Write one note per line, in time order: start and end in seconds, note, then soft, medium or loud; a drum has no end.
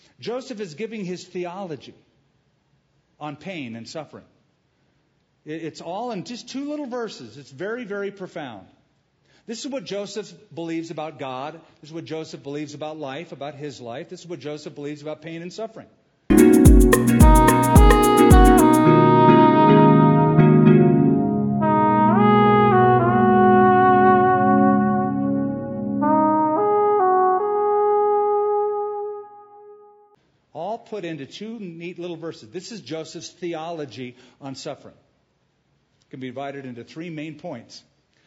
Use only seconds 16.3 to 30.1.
16.30 18.82 B2 medium
16.30 18.82 F#4 medium
16.30 16.40 G#4 loud
16.37 16.93 A#3 medium
16.37 16.93 B3 medium
16.37 16.93 C#4 medium
16.37 21.02 D#4 medium
16.37 16.93 D#4 medium
16.37 16.94 F#4 loud
16.37 18.83 A#4 medium
16.37 shaker medium
16.53 shaker soft
16.65 kick loud
16.65 shaker medium
16.81 shaker medium
16.93 cross-stick medium
16.93 shaker medium
17.07 17.40 A#3 medium
17.07 17.40 B3 medium
17.07 17.41 C#4 medium
17.07 17.41 D#4 medium
17.07 17.41 F#4 medium
17.07 shaker medium
17.20 17.78 D#4 medium
17.20 kick medium
17.20 shaker medium
17.35 shaker medium
17.47 18.03 A#3 medium
17.47 18.03 B3 medium
17.47 18.03 C#4 medium
17.47 18.03 D#4 medium
17.47 18.04 F#4 medium
17.47 cross-stick medium
17.47 shaker medium
17.63 shaker medium
17.76 18.31 G#4 loud
17.76 kick loud
17.76 shaker medium
17.90 cross-stick medium
17.90 shaker soft
18.03 shaker medium
18.18 18.39 A#3 medium
18.18 18.40 B3 medium
18.18 18.40 C#4 medium
18.18 18.40 D#4 medium
18.18 18.40 F#4 medium
18.18 shaker medium
18.31 18.61 F#4 loud
18.31 kick loud
18.31 shaker medium
18.45 18.78 A#3 medium
18.45 18.78 B3 medium
18.45 18.78 C#4 medium
18.45 18.79 D#4 medium
18.45 18.79 F#4 medium
18.45 shaker medium
18.58 20.79 D#4 medium
18.58 shaker medium
18.74 shaker soft
18.85 21.04 C#3 medium
18.85 19.19 D#3 medium
18.85 21.04 F#3 medium
18.85 19.19 G#3 medium
18.85 25.15 G#3 medium
18.85 19.19 A#3 medium
18.85 19.19 C#4 medium
18.85 19.20 F4 medium
18.85 19.20 F#4 medium
18.85 21.04 F5 medium
19.28 19.60 D#3 medium
19.28 19.61 G#3 medium
19.28 19.61 A#3 medium
19.28 19.61 C#4 medium
19.28 19.61 F4 medium
19.28 19.61 G#4 loud
19.68 20.23 D#3 medium
19.68 20.23 G#3 medium
19.68 20.23 A#3 medium
19.68 20.24 C#4 medium
19.68 20.24 F4 medium
19.68 20.24 G#4 medium
20.38 20.60 D#3 medium
20.38 20.60 G#3 medium
20.38 20.60 A#3 medium
20.38 20.60 C#4 medium
20.38 20.60 F4 medium
20.38 20.61 F#4 medium
20.65 20.98 D#3 medium
20.65 20.98 G#3 medium
20.65 20.98 A#3 medium
20.65 20.99 C#4 medium
20.65 20.99 F4 medium
20.65 20.99 F#4 medium
21.06 25.42 B2 medium
21.06 22.97 A#3 medium
21.06 25.42 F#4 medium
21.62 22.18 D#4 medium
22.17 22.74 G#4 loud
22.72 22.99 F#4 loud
22.99 25.16 C#4 medium
22.99 25.15 F#4 medium
26.02 26.59 D#4 medium
26.57 27.01 G#4 loud
27.00 27.39 F#4 loud
27.40 29.28 G#4 loud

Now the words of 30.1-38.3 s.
all put into two neat little verses. This is Joseph's theology on suffering. It can be divided into three main points.